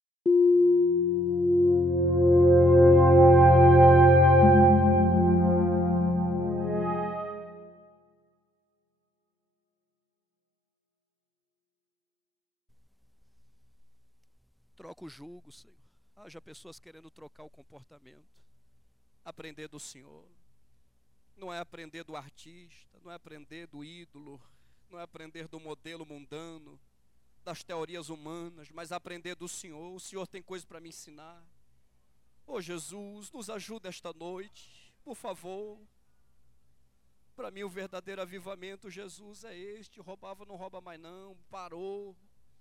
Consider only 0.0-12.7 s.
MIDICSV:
0, 0, Header, 1, 5, 480
1, 0, Start_track
1, 0, Key_signature, -4, "minor"
1, 0, Tempo, 1034483
1, 131, Time_signature, 4, 2, 24, 8
1, 5886, End_track
2, 0, Start_track
2, 0, Title_t, "Analog synth pad"
2, 0, Program_c, 0, 89
2, 142, Note_on_c, 0, 65, 66
2, 618, Note_on_c, 0, 72, 91
2, 997, Note_on_c, 0, 79, 80
2, 2057, Note_on_c, 0, 53, 71
2, 2820, Note_off_c, 0, 79, 0
2, 2821, Note_off_c, 0, 72, 0
2, 2825, Note_off_c, 0, 65, 0
2, 2914, Note_on_c, 0, 68, 79
2, 2915, Note_on_c, 0, 75, 80
2, 3971, Note_off_c, 0, 68, 0
2, 3971, Note_off_c, 0, 75, 0
2, 3974, Note_off_c, 0, 53, 0
2, 5886, End_track
3, 0, Start_track
3, 0, Title_t, "Singing bowl"
3, 0, Program_c, 1, 14
3, 120, Note_on_c, 1, 65, 56
3, 3975, Note_off_c, 1, 65, 0
3, 5886, End_track
4, 0, Start_track
4, 0, Title_t, "Bronze metallophone"
4, 0, Program_c, 2, 11
4, 2051, Note_on_c, 2, 56, 55
4, 4931, Note_off_c, 2, 56, 0
4, 5886, End_track
5, 0, Start_track
5, 0, Title_t, "Synth drone"
5, 0, Program_c, 3, 95
5, 129, Note_on_c, 3, 41, 65
5, 133, Note_on_c, 3, 48, 67
5, 4018, Note_off_c, 3, 41, 0
5, 4020, Note_off_c, 3, 48, 0
5, 5886, End_track
0, 0, End_of_file